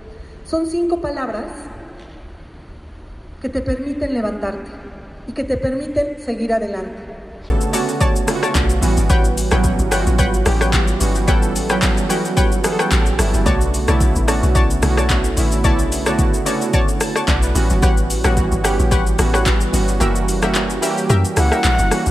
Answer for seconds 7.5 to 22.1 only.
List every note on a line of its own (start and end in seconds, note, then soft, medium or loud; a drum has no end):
7.50 7.69 B1 loud
7.50 8.84 C#3 medium
7.50 7.72 D3 medium
7.50 7.73 A3 medium
7.50 7.73 B3 medium
7.50 7.74 C#4 medium
7.50 7.75 F#4 loud
7.50 8.85 G4 medium
7.50 8.84 A4 loud
7.50 7.70 C#5 medium
7.50 7.70 D5 medium
7.50 7.71 A5 medium
7.61 shaker medium
7.72 8.18 D3 medium
7.72 8.18 A3 medium
7.72 8.18 B3 medium
7.72 8.18 C#4 medium
7.72 8.19 F#4 loud
7.72 7.99 C#5 medium
7.72 7.99 D5 medium
7.72 7.99 A5 medium
7.72 open hi-hat medium
7.72 shaker loud
7.89 shaker soft
8.00 8.13 C#5 loud
8.00 8.14 D5 medium
8.00 8.14 A5 loud
8.00 kick loud
8.00 shaker medium
8.16 shaker medium
8.27 8.72 D3 medium
8.27 8.72 A3 medium
8.27 8.73 B3 medium
8.27 8.73 C#4 medium
8.27 8.36 F4 medium
8.27 cross-stick loud
8.27 open hi-hat medium
8.27 shaker medium
8.35 8.76 F#4 loud
8.43 8.53 C#5 medium
8.43 8.53 D5 medium
8.43 8.54 A5 medium
8.43 cross-stick medium
8.43 shaker medium
8.55 8.81 B1 loud
8.55 kick medium
8.55 clap medium
8.55 shaker medium
8.70 shaker medium
8.81 8.97 A1 loud
8.81 9.36 E3 medium
8.81 9.37 G3 medium
8.81 9.37 B3 medium
8.81 9.37 C#4 medium
8.81 9.38 F#4 loud
8.81 open hi-hat medium
8.81 shaker loud
8.97 9.09 G1 medium
8.97 shaker medium
9.10 9.50 A1 loud
9.10 9.48 B4 loud
9.10 9.48 C#5 medium
9.10 9.48 F#5 medium
9.10 9.49 G5 loud
9.10 kick loud
9.10 shaker medium
9.24 shaker medium
9.38 open hi-hat soft
9.38 shaker medium
9.51 9.78 A1 loud
9.51 9.84 E3 medium
9.51 9.85 F#3 loud
9.51 9.84 G3 medium
9.51 9.84 B3 medium
9.51 9.84 C#4 medium
9.51 9.88 B4 medium
9.51 9.89 C#5 medium
9.51 9.89 F#5 medium
9.51 9.89 G5 medium
9.51 cross-stick loud
9.51 shaker medium
9.64 kick loud
9.64 shaker medium
9.79 10.05 G1 medium
9.79 shaker medium
9.91 10.36 E3 medium
9.91 10.36 G3 medium
9.91 10.36 B3 medium
9.91 10.37 C#4 medium
9.91 9.99 F4 medium
9.91 10.17 B4 medium
9.91 10.17 C#5 medium
9.91 10.17 F#5 medium
9.91 10.17 G5 medium
9.91 cross-stick medium
9.91 open hi-hat medium
9.91 shaker loud
9.99 10.40 F#4 loud
10.07 10.44 A1 medium
10.07 shaker medium
10.18 10.31 B4 loud
10.18 10.32 C#5 medium
10.18 10.32 F#5 medium
10.18 10.32 G5 loud
10.18 kick loud
10.18 shaker medium
10.34 shaker medium
10.45 10.98 A1 loud
10.45 10.90 E3 medium
10.45 10.91 G3 medium
10.45 10.91 B3 medium
10.45 10.91 C#4 medium
10.45 10.91 G4 loud
10.45 cross-stick loud
10.45 open hi-hat medium
10.45 shaker medium
10.61 10.71 B4 medium
10.61 10.72 C#5 medium
10.61 10.72 F#5 medium
10.61 10.72 G5 medium
10.61 cross-stick medium
10.61 shaker soft
10.73 kick medium
10.73 clap medium
10.73 shaker medium
10.88 shaker medium
11.00 11.29 G1 medium
11.00 11.23 E3 medium
11.00 11.23 G3 medium
11.00 11.23 B3 medium
11.00 11.23 C#4 medium
11.00 11.24 F#4 medium
11.00 open hi-hat medium
11.00 shaker medium
11.15 shaker medium
11.27 12.06 A1 loud
11.27 11.61 E3 medium
11.27 11.61 G3 medium
11.27 11.61 B3 medium
11.27 11.62 C#4 medium
11.27 11.62 A4 loud
11.27 11.66 B4 loud
11.27 11.67 C#5 medium
11.27 11.67 F#5 medium
11.27 11.67 G5 loud
11.27 kick loud
11.27 shaker medium
11.43 shaker medium
11.56 open hi-hat soft
11.56 shaker medium
11.69 12.02 E3 medium
11.69 12.03 F#3 loud
11.69 12.02 G3 medium
11.69 12.02 B3 medium
11.69 12.03 C#4 medium
11.69 12.06 B4 medium
11.69 12.07 C#5 medium
11.69 12.07 F#5 medium
11.69 12.07 G5 medium
11.69 cross-stick loud
11.69 shaker medium
11.82 kick loud
11.82 clap loud
11.82 shaker medium
11.97 shaker medium
12.09 12.54 E3 medium
12.09 12.54 G3 medium
12.09 12.54 B3 medium
12.09 12.55 C#4 medium
12.09 12.55 F#4 medium
12.09 12.35 B4 medium
12.09 12.35 C#5 medium
12.09 12.35 F#5 medium
12.09 12.35 G5 medium
12.09 open hi-hat medium
12.09 shaker loud
12.25 shaker medium
12.37 12.50 B4 loud
12.37 12.50 C#5 medium
12.37 12.50 F#5 medium
12.37 12.50 G5 loud
12.37 kick loud
12.37 shaker medium
12.52 shaker medium
12.63 13.08 E3 medium
12.63 13.09 G3 medium
12.63 13.09 B3 medium
12.63 13.09 C#4 medium
12.63 12.72 G#4 medium
12.63 12.90 F#5 medium
12.63 cross-stick loud
12.63 open hi-hat medium
12.63 shaker medium
12.72 13.13 A4 loud
12.79 12.90 B4 medium
12.79 12.90 C#5 medium
12.79 12.90 F#5 medium
12.79 12.90 G5 medium
12.79 cross-stick loud
12.79 shaker medium
12.91 13.18 A1 medium
12.91 13.17 G5 medium
12.91 kick medium
12.91 clap medium
12.91 shaker medium
13.06 shaker medium
13.18 13.33 G1 loud
13.18 13.41 E3 medium
13.18 13.41 G3 medium
13.18 13.41 B3 medium
13.18 13.42 C#4 medium
13.18 13.42 E4 medium
13.18 13.44 A5 medium
13.18 cross-stick loud
13.18 open hi-hat medium
13.18 shaker loud
13.34 13.46 F#1 medium
13.34 shaker medium
13.45 13.87 B1 loud
13.45 13.80 C#3 medium
13.45 13.79 D3 medium
13.45 13.79 A3 medium
13.45 13.79 B3 medium
13.45 13.80 F#4 loud
13.45 13.85 C#5 loud
13.45 13.85 D5 medium
13.45 13.85 A5 loud
13.45 kick loud
13.45 shaker medium
13.61 shaker medium
13.74 open hi-hat soft
13.74 shaker medium
13.88 14.14 B1 loud
13.88 14.21 C#3 medium
13.88 14.20 D3 medium
13.88 14.20 A3 medium
13.88 14.21 B3 medium
13.88 14.21 E4 loud
13.88 14.25 C#5 medium
13.88 14.25 D5 medium
13.88 14.25 A5 medium
13.88 cross-stick medium
13.88 shaker medium
14.00 kick loud
14.00 shaker medium
14.16 14.42 A1 medium
14.16 shaker medium
14.27 14.72 D3 medium
14.27 14.72 A3 medium
14.27 14.73 B3 medium
14.27 14.73 C#4 medium
14.27 14.73 F#4 loud
14.27 14.53 C#5 medium
14.27 14.53 D5 medium
14.27 14.53 A5 medium
14.27 cross-stick medium
14.27 open hi-hat medium
14.27 shaker loud
14.43 14.81 B1 loud
14.43 shaker medium
14.55 14.68 C#5 medium
14.55 14.68 D5 medium
14.55 14.68 A5 loud
14.55 kick loud
14.55 shaker medium
14.70 shaker medium
14.82 15.35 B1 loud
14.82 15.27 D3 medium
14.82 15.27 A3 medium
14.82 15.27 B3 medium
14.82 15.28 C#4 medium
14.82 14.90 E4 medium
14.82 cross-stick loud
14.82 open hi-hat medium
14.82 shaker medium
14.90 15.31 F#4 loud
14.97 15.08 C#5 medium
14.97 15.08 D5 medium
14.97 15.08 A5 medium
14.97 cross-stick medium
14.97 shaker medium
15.09 kick medium
15.09 clap medium
15.09 shaker medium
15.24 shaker medium
15.36 15.66 A1 medium
15.36 15.59 D3 medium
15.36 15.59 A3 medium
15.36 15.60 B3 medium
15.36 15.60 C#4 medium
15.36 15.60 E4 loud
15.36 open hi-hat medium
15.36 shaker medium
15.52 shaker medium
15.64 16.42 B1 loud
15.64 15.98 C#3 medium
15.64 15.97 D3 medium
15.64 15.97 A3 medium
15.64 15.98 B3 medium
15.64 15.98 E4 loud
15.64 16.03 C#5 loud
15.64 16.03 D5 medium
15.64 16.03 A5 loud
15.64 kick loud
15.64 shaker medium
15.79 shaker medium
15.92 open hi-hat soft
15.92 shaker medium
16.06 16.39 C#3 medium
16.06 16.38 D3 medium
16.06 16.39 A3 medium
16.06 16.39 B3 medium
16.06 16.39 F#4 loud
16.06 16.43 C#5 medium
16.06 16.43 D5 medium
16.06 16.43 A5 medium
16.06 cross-stick loud
16.06 shaker medium
16.19 kick loud
16.19 shaker medium
16.34 shaker soft
16.45 16.90 D3 medium
16.45 16.91 A3 medium
16.45 16.91 B3 medium
16.45 16.91 C#4 medium
16.45 16.91 F#4 medium
16.45 16.71 C#5 medium
16.45 16.72 D5 medium
16.45 16.72 A5 medium
16.45 open hi-hat medium
16.45 shaker medium
16.62 shaker soft
16.73 16.86 C#5 loud
16.73 16.86 D5 medium
16.73 16.87 A5 loud
16.73 kick loud
16.73 shaker medium
16.89 shaker medium
17.01 17.26 A5 medium
17.01 cross-stick loud
17.01 open hi-hat medium
17.01 shaker medium
17.16 17.26 C#5 medium
17.16 17.26 D5 medium
17.16 17.27 F#5 medium
17.16 17.26 A5 medium
17.16 cross-stick medium
17.16 shaker medium
17.28 17.54 B1 loud
17.28 17.42 D5 medium
17.28 17.79 F#5 medium
17.28 kick medium
17.28 clap medium
17.28 shaker medium
17.42 17.69 B4 medium
17.42 shaker medium
17.54 17.70 A1 loud
17.54 18.09 E3 medium
17.54 18.10 G3 medium
17.54 18.10 B3 medium
17.54 18.10 C#4 medium
17.54 18.10 F#4 loud
17.54 open hi-hat medium
17.54 shaker medium
17.70 17.82 G1 medium
17.70 shaker medium
17.82 18.23 A1 loud
17.82 18.21 G4 medium
17.82 18.21 B4 medium
17.82 18.21 C#5 medium
17.82 18.21 F#5 loud
17.82 kick loud
17.82 shaker medium
17.97 shaker medium
18.10 open hi-hat medium
18.10 shaker medium
18.24 18.51 A1 loud
18.24 18.56 E3 medium
18.24 18.57 G3 medium
18.24 18.57 B3 medium
18.24 18.57 C#4 medium
18.24 18.58 F#4 loud
18.24 18.61 G4 medium
18.24 18.61 B4 medium
18.24 18.61 C#5 medium
18.24 18.62 F#5 medium
18.24 cross-stick loud
18.24 shaker medium
18.37 kick loud
18.37 shaker medium
18.52 18.78 G1 loud
18.52 shaker medium
18.63 19.09 E3 medium
18.63 19.09 G3 medium
18.63 19.09 B3 medium
18.63 19.09 C#4 medium
18.63 18.89 G4 medium
18.63 19.10 G4 loud
18.63 18.89 B4 medium
18.63 18.90 C#5 medium
18.63 18.90 F#5 medium
18.63 cross-stick medium
18.63 open hi-hat medium
18.63 shaker loud
18.79 19.17 A1 medium
18.79 shaker soft
18.91 19.04 G4 loud
18.91 19.04 B4 medium
18.91 19.05 C#5 medium
18.91 19.05 F#5 loud
18.91 kick loud
18.91 shaker medium
19.07 shaker medium
19.18 19.71 A1 loud
19.18 19.63 E3 medium
19.18 19.63 G3 medium
19.18 19.64 B3 medium
19.18 19.64 C#4 medium
19.18 19.64 F#4 loud
19.18 cross-stick loud
19.18 open hi-hat medium
19.18 shaker medium
19.33 19.44 G4 medium
19.33 19.44 B4 medium
19.33 19.44 C#5 medium
19.33 19.44 F#5 medium
19.33 cross-stick medium
19.33 shaker medium
19.46 kick medium
19.46 clap medium
19.46 shaker medium
19.61 shaker medium
19.72 19.99 G1 medium
19.72 19.95 E3 medium
19.72 19.95 G3 medium
19.72 19.96 B3 medium
19.72 19.96 C#4 medium
19.72 19.96 F#4 medium
19.72 open hi-hat medium
19.72 shaker medium
19.88 shaker medium
20.00 20.78 F#1 loud
20.00 20.33 E3 medium
20.00 20.34 G3 medium
20.00 20.34 A#3 medium
20.00 20.34 C#4 medium
20.00 20.35 F#4 loud
20.00 20.39 G4 loud
20.00 20.39 A#4 medium
20.00 20.39 E5 loud
20.00 shaker medium
20.15 shaker medium
20.29 open hi-hat soft
20.29 shaker medium
20.42 20.75 E3 medium
20.42 20.75 G3 medium
20.42 20.75 A#3 medium
20.42 20.75 C#4 medium
20.42 20.76 F#4 loud
20.42 20.79 G4 medium
20.42 20.79 A#4 medium
20.42 20.80 E5 medium
20.42 cross-stick loud
20.42 shaker medium
20.55 clap medium
20.55 shaker medium
20.70 shaker medium
20.81 21.27 E3 medium
20.81 21.27 G3 medium
20.81 21.27 A#3 medium
20.81 21.27 C#4 medium
20.81 20.90 F#4 medium
20.81 21.08 G4 medium
20.81 21.08 A#4 medium
20.81 21.08 E5 medium
20.81 open hi-hat medium
20.81 shaker loud
20.90 21.31 G4 loud
20.98 shaker medium
21.09 21.24 F#2 loud
21.09 21.22 G4 loud
21.09 21.23 A#4 medium
21.09 21.23 E5 loud
21.09 shaker medium
21.25 shaker medium
21.36 21.51 C#2 medium
21.36 21.81 E3 medium
21.36 21.81 G3 medium
21.36 21.82 A#3 medium
21.36 21.82 C#4 medium
21.36 21.82 E4 medium
21.36 22.10 F#5 loud
21.36 cross-stick loud
21.36 open hi-hat medium
21.36 shaker medium
21.52 21.62 G4 medium
21.52 21.62 A#4 medium
21.52 21.63 E5 medium
21.52 cross-stick medium
21.52 shaker medium
21.64 21.79 A#1 loud
21.64 21.78 A#5 medium
21.64 clap medium
21.64 shaker medium
21.79 21.91 F#1 medium
21.79 22.10 F#5 medium
21.79 shaker medium
21.90 22.10 E3 medium
21.90 22.10 G3 medium
21.90 22.10 A#3 medium
21.90 22.10 C#4 medium
21.90 22.10 F#4 medium
21.90 cross-stick loud
21.90 open hi-hat medium
21.90 shaker medium
22.06 22.10 A1 medium
22.06 shaker medium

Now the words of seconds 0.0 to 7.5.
Son cinco palabras que te permiten levantarte y que te permiten seguir adelante.